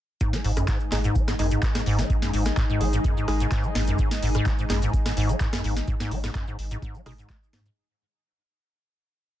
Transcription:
0.21 G#2 D#3 D#4 G#4, kick, closed hi-hat, cabasa
0.33 G#3, snare, cabasa
0.44 G#1 G#2, open hi-hat
0.57 F#2, cross-stick, closed hi-hat, cabasa
0.68 G#2, kick, clap, closed hi-hat, cabasa
0.80 cabasa
0.92 G#1 G#2 G#3 D#4 G#4, snare, clap, open hi-hat
1.04 G#2, closed hi-hat, cabasa
1.15 G#3, kick, closed hi-hat, cabasa
1.28 G#2, cross-stick, snare, cabasa
1.39 G#1 F#2 G#3 D#4 G#4, open hi-hat
1.51 G#2, closed hi-hat, cabasa
1.63 kick, clap, closed hi-hat, cabasa
1.75 G#2, cross-stick, snare, cabasa
1.86 G#1 G#2, open hi-hat
1.99 G#3, snare, closed hi-hat, cabasa
2.10 G#2, kick, closed hi-hat, cabasa
2.22 F#2, snare, cabasa
2.33 G#1 G#2, open hi-hat
2.45 cross-stick, snare, closed hi-hat, cabasa
2.57 G#2, kick, clap, closed hi-hat, cabasa
2.70 G#2, cabasa
2.81 G#1 G#3 D#4 G#4, open hi-hat
2.93 G#2, closed hi-hat, cabasa
3.04 F#2, kick, closed hi-hat, cabasa
3.17 G#2, cabasa
3.28 G#1 G#3 D#4 G#4, cross-stick, open hi-hat
3.40 G#2, closed hi-hat, cabasa
3.52 G#2, kick, clap, closed hi-hat, cabasa
3.63 G#3, cabasa
3.75 G#1 G#2, snare, open hi-hat
3.87 F#2, closed hi-hat, cabasa
3.98 kick, closed hi-hat, cabasa
4.11 snare, cabasa
4.22 G#1 G#2, open hi-hat
4.34 G#2, cross-stick, closed hi-hat, cabasa
4.46 G#3, kick, clap, closed hi-hat, cabasa
4.58 G#2, cabasa
4.70 G#1 F#2 G#3 D#4 G#4, snare, clap, open hi-hat
4.82 G#2, closed hi-hat, cabasa
4.93 kick, closed hi-hat, cabasa
5.06 G#2, cross-stick, snare, cabasa
5.17 G#1 G#2, open hi-hat
5.29 G#3, closed hi-hat, cabasa
5.40 G#2, kick, clap, closed hi-hat, cabasa
5.53 F#2, cross-stick, snare, cabasa
5.64 G#1 G#2, open hi-hat
5.77 snare, closed hi-hat, cabasa
5.88 G#2, kick, closed hi-hat, cabasa
6.00 G#2, snare, cabasa
6.11 G#1 G#3, open hi-hat
6.24 G#2, cross-stick, snare, closed hi-hat, cabasa
6.35 F#2, kick, clap, closed hi-hat, cabasa
6.47 G#2, cabasa
6.59 G#1, open hi-hat
6.71 G#2, closed hi-hat, cabasa
6.82 G#2, kick, closed hi-hat, cabasa
6.95 G#3, cabasa
7.06 G#1 B2 G#3 D#4 G#4, cross-stick, open hi-hat
7.18 G#2, closed hi-hat, cabasa
7.30 G#3, kick, clap, closed hi-hat, cabasa
7.43 cabasa
7.53 G#2, snare, open hi-hat
7.66 G#2, closed hi-hat, cabasa

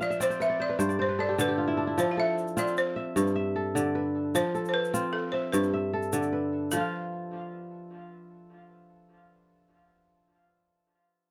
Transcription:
Already playing: F3 A4 B4 D5
0.01 D5 F5, shaker
0.10 E5, shaker
0.20 C4 C5 D5, shaker
0.30 C5, shaker
0.40 B4 E5, shaker
0.50 D5
0.60 C5 D5
0.69 B4
0.79 G2 C5, shaker
0.89 D5, shaker
0.99 C5
1.09 B4
1.19 A4 D5
1.29 G4
1.38 D3 A4 B4, shaker
1.48 G4
1.58 F4
1.67 E4
1.77 D4
1.87 E4
1.98 F3 C5, shaker
2.11 F5
2.17 A4 E5
2.38 shaker
2.48 shaker
2.57 C4 F4 D5, shaker
2.67 shaker
2.77 C5, shaker
2.96 E5
3.16 G2 B4, shaker
3.27 shaker
3.36 E5
3.56 A4
3.75 D3 D5, shaker
3.95 B4
4.35 F3 C5, shaker
4.55 A4, shaker
4.65 C5, shaker
4.74 B4
4.85 shaker
4.94 C4 F4, shaker
5.13 A4
5.32 C5 E5
5.52 G2 B4, shaker
5.63 shaker
5.73 E5
5.93 A4
6.03 shaker
6.13 D3 D5, shaker
6.23 shaker
6.33 B4
6.71 F3 A4, shaker
6.76 F4
6.81 F5

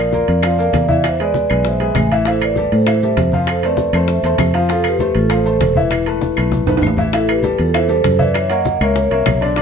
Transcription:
Already playing: A#1 A#4 D5
0.13 A#3 F4 A#4, high bongo, high conga, maracas
0.28 F2, high conga, high timbale, maracas
0.43 F3 F4 D5 F5, high bongo, high conga, high timbale, claves, maracas
0.58 A#3 A4 A#4, high conga, maracas
0.62 D5 F5
0.73 E2, high bongo, low bongo, high conga, high timbale, low timbale, maracas
0.88 E3 E4 E5, high conga, maracas
1.04 high bongo, high conga, high timbale, claves, maracas
1.08 C5 E5
1.19 G#3 G#4 B4 D5, high bongo, high conga, high timbale
1.23 B4
1.34 high bongo, high conga, maracas
1.50 B1 G#3 G#4 B4, high bongo, high timbale, claves, maracas
1.64 C5 E5, high bongo, high conga, maracas
1.80 G#3 G#4 B4 E5 G#5, high bongo, high conga, high timbale
1.95 A1, high bongo, low bongo, high conga, high timbale, low timbale, claves, maracas
2.11 E3 E4 E5, high conga, high timbale, maracas
2.25 E3 E4 A4 C5 E5, high bongo, high conga, high timbale, maracas
2.41 B4 D5, high conga, high timbale, claves, maracas
2.56 G3 G4 A4, high bongo, high conga, maracas
2.71 A2 A4 C5, high conga, high timbale, maracas
2.86 E3 E4 E5, high bongo, high conga, high timbale, claves, maracas
2.91 C5
3.02 G3 G4 A4 C5 E5, high conga, maracas
3.17 F2, high bongo, low bongo, high conga, high timbale, low timbale, maracas
3.32 F3 F4 F5, high conga, maracas
3.47 A4 C5, high bongo, high conga, high timbale, claves, maracas
3.62 A3 C4 A4 B4 D5, high bongo, high conga, high timbale, maracas
3.77 high bongo, high conga, maracas
3.92 F2 A3 A4 C5, high bongo, high conga, high timbale, claves, maracas
4.07 C5 E5, high bongo, high conga, maracas
4.23 E2 A3 A4 C5 E5, high bongo, high conga, high timbale, maracas
4.38 F2, high bongo, low bongo, high conga, high timbale, low timbale, claves, maracas
4.53 F3 F4 F5, high conga, high timbale, maracas
4.69 F3 F4 A4 F5, high bongo, high conga, high timbale, maracas
4.84 B4, high conga, high timbale, claves, maracas
4.88 G4
4.99 A3 A4 C5, high bongo, high conga, maracas
5.15 A1 F4 A4, high conga, high timbale, maracas
5.29 F3 F4 A4 C5 F5, high bongo, high conga, high timbale, claves, maracas
5.45 A3 A4 C5, high conga, maracas
5.60 E1, high bongo, low bongo, high conga, high timbale, low timbale, maracas
5.76 E3 E4 B4 E5, high conga, maracas
5.91 high bongo, high conga, high timbale, claves, maracas
6.06 A3 A4 B4, high bongo, high conga, high timbale
6.21 high bongo, high conga, maracas
6.36 B1 A3 A4 B4, high bongo, high conga, high timbale, claves, maracas
6.52 high bongo, high conga, maracas
6.67 B1 A3 A4 B4, low conga, high timbale, maracas
6.77 high timbale
6.82 A1, low bongo, low conga, claves, maracas
6.87 low timbale
6.97 E3 E4 E5, low bongo, low conga, low timbale, maracas
7.12 E3 E4 A4 E5, high bongo, high conga, high timbale, maracas
7.28 G4 B4, high conga, high timbale, claves
7.43 G3 G4 A4, high bongo, high conga, maracas
7.58 E2 F4 A4, high conga, high timbale, maracas
7.74 E3 E4 A4 C5 E5, high bongo, high conga, high timbale, claves, maracas
7.88 G3 G4 A4 C5, high conga, maracas
8.04 F#2, high bongo, low bongo, high conga, high timbale, maracas
8.18 E3 E4 B4 D5 E5, high conga, maracas
8.34 C#5 E5, high bongo, high conga, high timbale, claves, maracas
8.49 A#3 A#4 C#5 D#5 F#5, high bongo, high conga, high timbale, maracas
8.65 high bongo, high conga, maracas
8.80 C#2 A#3 A#4 C#5 E5, high bongo, high conga, high timbale, claves, maracas
8.96 A#4 C#5, high bongo, high conga, maracas
9.10 C2 A#3 A#4 C#5 E5, high bongo, high conga, high timbale
9.26 B1, high bongo, low bongo, high conga, high timbale, low timbale, claves, maracas
9.41 D3 D4 D5, high timbale, maracas
9.56 D3 D4 D5, high bongo, high conga, high timbale, maracas

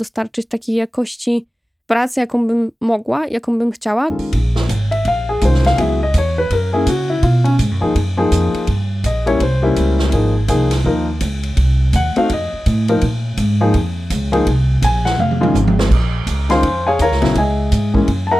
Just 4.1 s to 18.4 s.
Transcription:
Already playing: D#3 G#3 C#4 F4
4.18 muted upright bass stroke, open hi-hat
4.33 A#1, kick, ride
4.56 snare
4.69 G#1, kick, hi-hat pedal, ride
4.91 E5, ride
5.05 A#1 F5, kick, ride
5.29 G#4
5.41 C2 D#3 G#3 C#4 F4 C5, kick, hi-hat pedal, ride
5.54 snare
5.64 F5, snare, ride
5.77 C#2 F#3 B3 E4 G#4 E5, kick, ride
6.03 D#5
6.14 E2 C#5, kick, hi-hat pedal, ride
6.38 B4
6.50 F#2 A#4, kick, ride
6.73 A#3 C#4 E4 G#4
6.86 C#3 F#4, kick, hi-hat pedal, ride
7.10 E4
7.23 B2 F4, kick, ride
7.44 C#4, ride
7.59 G#2, kick, hi-hat pedal, ride
7.71 F#2
7.81 D#2 F3 A#3 D#4 G#4
7.95 F#2, kick, ride
8.17 F3 A#3 D#4 G#4
8.32 F2, kick, hi-hat pedal, ride
8.54 muted upright bass stroke, ride
8.67 G2, kick, ride
9.04 A#1 D#5, kick, hi-hat pedal, ride
9.26 G3 A#3 C#4 E4 C#5, ride
9.40 C2 C5, kick, ride
9.62 G3 A#3 C#4 E4
9.76 C#2, kick, hi-hat pedal, ride
9.99 snare
10.12 G#1 F3 A#3 D#4 G#4, kick, ride
10.48 C2 F3 A#3 D#4 G#4, kick, hi-hat pedal, ride
10.71 snare, ride
10.84 D#2 F3 A#3 D#4 A#4, kick
11.21 C#2, kick, hi-hat pedal, ride
11.43 ride
11.57 C2, kick, ride
11.93 D#2 F#5, kick, hi-hat pedal, ride
12.16 A3 C4 D#4 F#4 F5, muted upright bass stroke, ride
12.30 F2 D#5, kick, ride
12.53 muted upright bass stroke
12.66 A2, kick, hi-hat pedal, ride
12.88 F3 A#3 D#4 A#4, ride
13.01 A#2, kick, ride
13.37 G#2, kick, hi-hat pedal, ride
13.61 F3 A#3 D#4 G#4
13.74 F2, kick, ride
14.10 C#2, kick, hi-hat pedal, ride
14.32 F3 A#3 D#4 G#4, ride
14.47 C2, kick, ride
14.82 A#1 G#5, kick, hi-hat pedal, ride
15.05 F#5, snare
15.18 F1 F5, high tom
15.31 high tom
15.41 D#3 G#3 C#4 F4, high tom
15.54 G#1, hi-hat pedal, high tom
15.67 high tom
15.79 snare
15.90 A#1, kick, crash
16.27 C#2, kick, hi-hat pedal, ride
16.49 D#3 G#3 C#4 F4 C5 F5 G#5 C6, snare, ride
16.63 F2, kick, ride
16.87 G#4 C#5 F5 G#5
16.99 D#2 A#4 C#5 F5 A#5, kick, hi-hat pedal, ride
17.11 C#2, snare
17.21 A#1 C#3 F#3 B3 E4, snare, ride
17.35 C#2 G#4 D#5 E5 G#5, kick, ride
17.72 G#2, kick, hi-hat pedal, ride
17.94 E3 G#3 A#3 C#4, kick
18.08 F#2, kick, ride
18.27 A5
18.31 A#4 E5 F#5 A#5

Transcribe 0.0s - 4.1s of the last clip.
dostarczyć takiej jakości pracę, jaką bym mogła, jaką bym chciała,